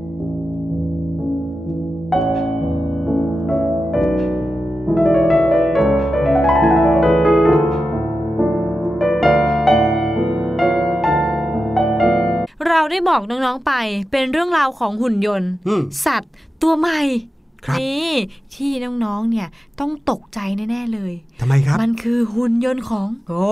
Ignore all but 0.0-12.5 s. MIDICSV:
0, 0, Header, 1, 2, 480
1, 0, Start_track
1, 0, Key_signature, 3, "major"
1, 0, Tempo, 986842
1, 1049, Tempo, 921659
1, 1050, Time_signature, 4, 2, 24, 8
1, 1529, Tempo, 886263
1, 5369, Tempo, 911854
1, 5849, Tempo, 956938
1, 6545, End_track
2, 0, Start_track
2, 0, Title_t, "Grand piano"
2, 0, Program_c, 0, 0
2, 0, Control_c, 0, 64, 127
2, 0, Note_on_c, 0, 33, 38
2, 0, Note_on_c, 0, 40, 28
2, 0, Note_on_c, 0, 52, 28
2, 0, Note_on_c, 0, 57, 28
2, 0, Note_on_c, 0, 61, 31
2, 0, Note_on_c, 0, 69, 37
2, 0, Note_on_c, 0, 71, 59
2, 69, Note_off_c, 0, 33, 0
2, 95, Note_on_c, 0, 33, 30
2, 234, Note_off_c, 0, 52, 0
2, 338, Note_off_c, 0, 40, 0
2, 338, Note_on_c, 0, 40, 26
2, 577, Note_off_c, 0, 57, 0
2, 577, Note_off_c, 0, 61, 0
2, 577, Note_on_c, 0, 57, 28
2, 577, Note_on_c, 0, 61, 32
2, 579, Note_on_c, 0, 52, 26
2, 719, Note_off_c, 0, 40, 0
2, 797, Note_off_c, 0, 57, 0
2, 797, Note_off_c, 0, 61, 0
2, 798, Note_off_c, 0, 52, 0
2, 807, Note_off_c, 0, 69, 0
2, 807, Note_on_c, 0, 52, 31
2, 1033, Note_off_c, 0, 33, 0
2, 1033, Note_on_c, 0, 78, 80
2, 1036, Note_on_c, 0, 73, 63
2, 1047, Note_off_c, 0, 52, 0
2, 1047, Note_on_c, 0, 33, 50
2, 1059, Control_c, 0, 64, 0
2, 1061, Note_off_c, 0, 71, 0
2, 1136, Control_c, 0, 64, 127
2, 1282, Note_on_c, 0, 40, 38
2, 1519, Note_on_c, 0, 52, 37
2, 1523, Note_on_c, 0, 61, 43
2, 1525, Note_on_c, 0, 57, 39
2, 1671, Note_off_c, 0, 40, 0
2, 1744, Note_off_c, 0, 73, 0
2, 1746, Note_off_c, 0, 52, 0
2, 1749, Note_off_c, 0, 61, 0
2, 1750, Note_off_c, 0, 57, 0
2, 1750, Note_on_c, 0, 76, 57
2, 1755, Note_on_c, 0, 73, 49
2, 1764, Note_off_c, 0, 78, 0
2, 1767, Note_on_c, 0, 52, 41
2, 1989, Note_off_c, 0, 73, 0
2, 1993, Note_off_c, 0, 33, 0
2, 1993, Note_on_c, 0, 74, 67
2, 1998, Note_on_c, 0, 71, 53
2, 2004, Note_off_c, 0, 76, 0
2, 2006, Note_on_c, 0, 35, 49
2, 2013, Note_off_c, 0, 52, 0
2, 2027, Control_c, 0, 64, 0
2, 2113, Control_c, 0, 64, 127
2, 2249, Note_on_c, 0, 47, 35
2, 2499, Note_on_c, 0, 52, 43
2, 2503, Note_on_c, 0, 56, 45
2, 2506, Note_on_c, 0, 64, 46
2, 2523, Note_off_c, 0, 71, 0
2, 2542, Note_off_c, 0, 74, 0
2, 2553, Note_on_c, 0, 76, 68
2, 2600, Note_on_c, 0, 74, 69
2, 2601, Note_off_c, 0, 76, 0
2, 2643, Note_off_c, 0, 47, 0
2, 2647, Note_on_c, 0, 73, 71
2, 2649, Note_off_c, 0, 74, 0
2, 2693, Note_on_c, 0, 74, 63
2, 2696, Note_off_c, 0, 73, 0
2, 2721, Note_off_c, 0, 52, 0
2, 2723, Note_off_c, 0, 56, 0
2, 2724, Note_off_c, 0, 64, 0
2, 2733, Note_on_c, 0, 76, 81
2, 2739, Note_on_c, 0, 73, 62
2, 2742, Note_off_c, 0, 74, 0
2, 2746, Note_on_c, 0, 52, 45
2, 2848, Note_on_c, 0, 74, 75
2, 2852, Note_off_c, 0, 73, 0
2, 2858, Note_off_c, 0, 76, 0
2, 2859, Note_on_c, 0, 71, 57
2, 2955, Note_off_c, 0, 35, 0
2, 2971, Note_off_c, 0, 71, 0
2, 2974, Note_off_c, 0, 74, 0
2, 2977, Note_on_c, 0, 73, 89
2, 2983, Note_off_c, 0, 52, 0
2, 2984, Note_on_c, 0, 69, 62
2, 2991, Control_c, 0, 64, 0
2, 2993, Note_on_c, 0, 37, 64
2, 3092, Control_c, 0, 64, 127
2, 3181, Note_off_c, 0, 69, 0
2, 3183, Note_on_c, 0, 74, 69
2, 3189, Note_on_c, 0, 71, 59
2, 3193, Note_off_c, 0, 73, 0
2, 3225, Note_on_c, 0, 49, 50
2, 3251, Note_on_c, 0, 76, 68
2, 3256, Note_off_c, 0, 71, 0
2, 3258, Note_off_c, 0, 74, 0
2, 3302, Note_on_c, 0, 78, 65
2, 3312, Note_off_c, 0, 76, 0
2, 3350, Note_on_c, 0, 80, 74
2, 3357, Note_off_c, 0, 78, 0
2, 3375, Note_on_c, 0, 83, 79
2, 3397, Note_off_c, 0, 80, 0
2, 3412, Note_on_c, 0, 81, 74
2, 3425, Note_off_c, 0, 83, 0
2, 3444, Note_on_c, 0, 52, 47
2, 3447, Note_on_c, 0, 64, 53
2, 3448, Note_on_c, 0, 57, 51
2, 3455, Note_on_c, 0, 80, 73
2, 3460, Note_off_c, 0, 81, 0
2, 3494, Note_on_c, 0, 78, 63
2, 3500, Note_off_c, 0, 80, 0
2, 3523, Note_on_c, 0, 76, 68
2, 3541, Note_off_c, 0, 78, 0
2, 3569, Note_on_c, 0, 74, 63
2, 3580, Note_off_c, 0, 76, 0
2, 3598, Note_off_c, 0, 49, 0
2, 3618, Note_on_c, 0, 73, 66
2, 3628, Note_off_c, 0, 74, 0
2, 3663, Note_off_c, 0, 52, 0
2, 3664, Note_off_c, 0, 64, 0
2, 3665, Note_off_c, 0, 57, 0
2, 3667, Note_on_c, 0, 71, 85
2, 3672, Note_on_c, 0, 68, 59
2, 3679, Note_off_c, 0, 73, 0
2, 3684, Note_on_c, 0, 52, 48
2, 3779, Note_off_c, 0, 68, 0
2, 3788, Note_on_c, 0, 68, 84
2, 3794, Note_on_c, 0, 64, 62
2, 3797, Note_off_c, 0, 71, 0
2, 3898, Note_on_c, 0, 69, 84
2, 3903, Note_on_c, 0, 65, 62
2, 3911, Note_off_c, 0, 37, 0
2, 3911, Note_off_c, 0, 64, 0
2, 3915, Note_on_c, 0, 38, 60
2, 3917, Note_off_c, 0, 68, 0
2, 3924, Note_off_c, 0, 52, 0
2, 3934, Control_c, 0, 64, 0
2, 4028, Control_c, 0, 64, 127
2, 4152, Note_on_c, 0, 45, 50
2, 4399, Note_on_c, 0, 57, 47
2, 4400, Note_on_c, 0, 53, 55
2, 4406, Note_on_c, 0, 62, 56
2, 4549, Note_off_c, 0, 45, 0
2, 4627, Note_off_c, 0, 53, 0
2, 4627, Note_off_c, 0, 57, 0
2, 4631, Note_off_c, 0, 62, 0
2, 4640, Note_on_c, 0, 53, 54
2, 4741, Note_on_c, 0, 74, 81
2, 4742, Note_off_c, 0, 65, 0
2, 4748, Note_on_c, 0, 71, 63
2, 4761, Note_off_c, 0, 69, 0
2, 4848, Note_off_c, 0, 38, 0
2, 4856, Note_on_c, 0, 38, 64
2, 4859, Note_on_c, 0, 77, 97
2, 4863, Note_off_c, 0, 74, 0
2, 4871, Note_on_c, 0, 74, 77
2, 4872, Note_off_c, 0, 71, 0
2, 4888, Note_off_c, 0, 53, 0
2, 4904, Control_c, 0, 64, 0
2, 4976, Control_c, 0, 64, 127
2, 5095, Note_off_c, 0, 74, 0
2, 5100, Note_on_c, 0, 78, 101
2, 5103, Note_on_c, 0, 74, 71
2, 5114, Note_on_c, 0, 45, 51
2, 5115, Note_off_c, 0, 77, 0
2, 5362, Note_on_c, 0, 53, 46
2, 5363, Note_on_c, 0, 57, 45
2, 5369, Note_on_c, 0, 59, 52
2, 5505, Note_off_c, 0, 45, 0
2, 5574, Note_off_c, 0, 74, 0
2, 5584, Note_off_c, 0, 53, 0
2, 5585, Note_off_c, 0, 57, 0
2, 5587, Note_off_c, 0, 59, 0
2, 5590, Note_on_c, 0, 77, 85
2, 5594, Note_off_c, 0, 78, 0
2, 5600, Note_on_c, 0, 73, 65
2, 5605, Note_on_c, 0, 53, 52
2, 5812, Note_off_c, 0, 38, 0
2, 5823, Note_off_c, 0, 77, 0
2, 5826, Note_on_c, 0, 81, 87
2, 5830, Note_off_c, 0, 73, 0
2, 5831, Note_on_c, 0, 77, 71
2, 5844, Note_on_c, 0, 38, 53
2, 5990, Note_off_c, 0, 53, 0
2, 6080, Note_on_c, 0, 45, 45
2, 6175, Note_off_c, 0, 77, 0
2, 6192, Note_on_c, 0, 78, 82
2, 6193, Note_off_c, 0, 81, 0
2, 6203, Note_on_c, 0, 74, 59
2, 6303, Note_off_c, 0, 74, 0
2, 6310, Note_on_c, 0, 77, 83
2, 6311, Note_on_c, 0, 74, 61
2, 6320, Note_off_c, 0, 78, 0
2, 6320, Note_on_c, 0, 53, 46
2, 6324, Note_on_c, 0, 57, 44
2, 6324, Note_on_c, 0, 59, 47
2, 6470, Note_off_c, 0, 45, 0
2, 6545, Note_off_c, 0, 38, 0
2, 6545, Note_off_c, 0, 53, 0
2, 6545, Note_off_c, 0, 57, 0
2, 6545, Note_off_c, 0, 59, 0
2, 6545, Note_off_c, 0, 74, 0
2, 6545, Note_off_c, 0, 77, 0
2, 6545, End_track
0, 0, End_of_file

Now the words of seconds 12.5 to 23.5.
เราได้บอกน้องๆไปเป็นเรื่องราวของหุ่นยนต์อืมสัตว์ตัวใหม่ครับนี่ที่น้องๆ เนี่ยต้องตกใจแน่ ๆ เลย ทำไมครับ มันคือหุ่นยนต์ของก